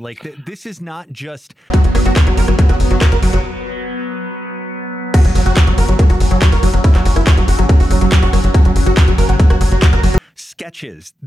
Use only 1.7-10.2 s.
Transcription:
<<
  \new Staff \with { instrumentName = "Synth drone" } { \time 4/4 \tempo 4 = 141 <fis b>1~ | <fis b>1 | <fis cis'>1~ | <fis cis'>1 |
fis'1 | }
  \new Staff \with { instrumentName = "Supersaw synth" } { \clef bass \time 4/4 fis'16 fis16 fis16 fis'16 fis16 fis16 ais'16 fis16 fis16 fis'16 fis16 fis16 fis16 ais'16 fis16 fis16 | r1 | fis'16 fis16 fis16 fis'16 fis16 fis16 ais'16 fis16 fis16 fis'16 fis16 fis16 fis16 ais'16 fis16 fis16 | e'16 fis16 fis16 e'16 fis16 fis16 fis'16 fis16 fis16 fis'16 fis16 fis16 fis16 fis'16 fis16 fis16 |
fis'16 fis16 fis16 fis'16 fis16 fis16 ais'16 fis16 fis16 fis'16 fis16 fis16 fis16 ais'16 fis16 fis16 | }
  \new Staff \with { instrumentName = "Synth arpeggio sound" } { \clef bass \time 4/4 fis16 r16 fis16 fis16 r16 fis16 fis16 r16 fis16 fis16 r16 fis16 fis16 r16 fis16 fis16 | r1 | fis16 r16 fis16 fis16 r16 fis16 fis16 r16 fis16 fis16 r16 fis16 fis16 r16 fis16 fis16 | r16 fis16 fis16 r16 fis16 fis16 r16 fis16 fis16 r16 fis16 fis16 r16 fis16 fis16 r16 |
fis16 fis16 r16 fis16 fis16 r16 fis16 fis16 r16 fis16 fis16 r16 fis16 fis16 r16 fis16 | }
  \new Staff \with { instrumentName = "Analog synth bass" } { \clef bass \time 4/4 r16 fis,,16 fis,,16 fis,,16 r16 fis,,16 fis,,16 g,,16 r16 fis,,16 fis,,16 fis,,16 r16 fis,,16 fis,,16 fis,,16 | r1 | r16 fis,,16 fis,,16 fis,,16 r16 fis,,16 fis,,16 g,,16 r16 fis,,16 fis,,16 fis,,16 r16 fis,,16 fis,,16 fis,,16 | r16 fis,,16 fis,,16 fis,,16 r16 fis,,16 fis,,16 g,,16 r16 fis,,16 fis,,16 fis,,16 r16 fis,,16 fis,,16 fis,,16 |
r16 fis,,16 fis,,16 fis,,16 r16 fis,,16 fis,,16 g,,16 r16 fis,,16 fis,,16 fis,,16 r16 fis,,16 fis,,16 fis,,16 | }
  \new DrumStaff \with { instrumentName = "Drums" } \drummode { \time 4/4 <hh bd>16 hh16 <hho ss>16 hh16 <hc hh bd ss>16 hh16 hho16 <hh ss>16 <hh bd>16 <hh ss>16 hho16 hh16 <hc hh bd ss>16 hh16 <hho ss>16 hh16 | r4 r4 r4 r4 | <cymc hh bd>16 hh16 <hho ss>16 hh16 <hc hh bd>16 hh16 hho16 hh16 <hh bd ss>16 hh16 hho16 hh16 <hc hh bd>16 <hh ss>16 hho16 hh16 | <hh bd>16 <hc hh>16 hho16 <hh ss>16 <hc hh bd>16 hh16 hho16 hh16 <hh bd ss>16 hho16 hho16 hh16 <hc hh bd>16 hh16 <hho ss>16 hh16 |
<hh bd>16 hh16 hho16 <hh ss>16 <hc hh bd>16 hh16 hho16 hh16 <hh bd>16 <hh ss>16 hho16 hh16 <hc hh bd>16 hh16 <hho ss>16 hh16 | }
>>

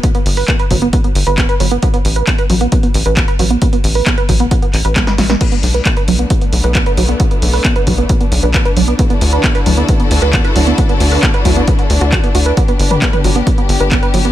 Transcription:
<<
  \new Staff \with { instrumentName = "String section" } { \time 4/4 \key b \minor \tempo 4 = 134 r1 | r1 | r1 | <a b d'>1~ |
<a b d'>1 | <d e' fis' a'>1~ | <d e' fis' a'>1 | <b g'>1 | }
  \new Staff \with { instrumentName = "Synth arpeggio sound" } { \time 4/4 \key b \minor b16 b16 r16 b'16 b16 b'16 fis16 b16 b16 b16 r16 b'16 b16 b'16 fis16 b16 | b16 b16 r16 b'16 b16 b'16 fis16 b16 b16 b16 r16 b'16 b16 b'16 fis16 b16 | b16 b16 r16 b'16 b16 b'16 fis16 b16 b16 b16 r16 b'16 b16 b'16 fis16 b16 | b16 b16 r16 b'16 b16 b'16 fis16 b16 b16 b16 r16 b'16 b16 b'16 fis16 b16 |
b16 b16 r16 b'16 b16 b'16 fis16 b16 b16 b16 r16 b'16 b16 b'16 fis16 b16 | b16 b16 r16 b'16 b16 b'16 fis16 b16 b16 b16 r16 b'16 b16 b'16 fis16 b16 | b16 b16 r16 b'16 b16 b'16 fis16 b16 b16 b16 r16 fis'16 fis'16 b16 fis'16 b'16 | b16 b16 r16 b'16 b16 b'16 fis16 b16 b16 b16 r16 b'16 b16 b'16 fis16 b16 | }
  \new Staff \with { instrumentName = "Analog synth bass" } { \clef bass \time 4/4 \key b \minor r8 g,,8 r8 g,,8 r8 g,,16 g,,8 r16 g,,8 | r8 a,,8 r8 a,,8 r8 a,,16 a,,8 r16 a,,8 | r8 a,,8 r8 a,,8 r8 a,,16 a,,8 r16 a,,8 | r8 b,,8 r8 b,,8 r8 b,,16 b,,8 r16 b,,8 |
r8 b,,8 r8 b,,8 r8 b,,16 b,,8 r16 b,,8 | r8 d,8 r8 d,8 r8 d,16 d,8 r16 d,8 | r8 d,8 r8 d,8 r8 d,16 d,8 r16 d,8 | r8 g,,8 r8 g,,8 r8 g,,16 g,,8 r16 g,,8 | }
  \new DrumStaff \with { instrumentName = "Drums" } \drummode { \time 4/4 <hh bd>16 hh16 hho16 hho16 <hc hh bd>16 hh16 <hho bd>16 hh16 <hh bd>16 hh16 hho16 hh16 <hc hh bd>16 hh16 hho16 hh16 | <hh bd>16 hh16 hho16 hh16 <hc hh bd>16 hh16 hho16 hh16 <hh bd>16 hh16 hho16 hh16 <hc hh bd>16 hh16 hho16 hh16 | <hh bd>16 hh16 hho16 hho16 <hc hh bd>16 hh16 <hho bd>16 hh16 <hh bd>16 hh16 <hc hho>16 hh16 <hc hh bd sn>16 <hh sn>16 <hho sn>16 sn16 | <cymc hh bd>16 hh16 hho16 hh16 <hc hh bd>16 hh16 hho16 hh16 <hh bd>16 hh16 hho16 hh16 <hc hh bd>16 hh16 hho16 hh16 |
<hh bd>16 hh16 hho16 hho16 <hc hh bd>16 hh16 <hho bd>16 hh16 <hh bd>16 hh16 hho16 hh16 <hc hh bd>16 hh16 hho16 hh16 | <hh bd>16 hh16 hho16 hh16 <hc hh bd>16 hh16 hho16 hh16 <hh bd>16 hh16 hho16 hh16 <hc hh bd>16 hh16 hho16 hh16 | <hh bd>16 hh16 hho16 hho16 <hc hh bd>16 hh16 <hho bd>16 hh16 <hh bd>16 hh16 hho16 hh16 <hc hh bd>16 hh16 hho16 hh16 | <hh bd>16 hh16 hho16 <hh toml>16 <hc hh bd>16 <hh toml>16 hho16 hh16 <hh bd>16 hh16 hho16 hh16 <hc hh bd>16 hh16 hho16 hh16 | }
>>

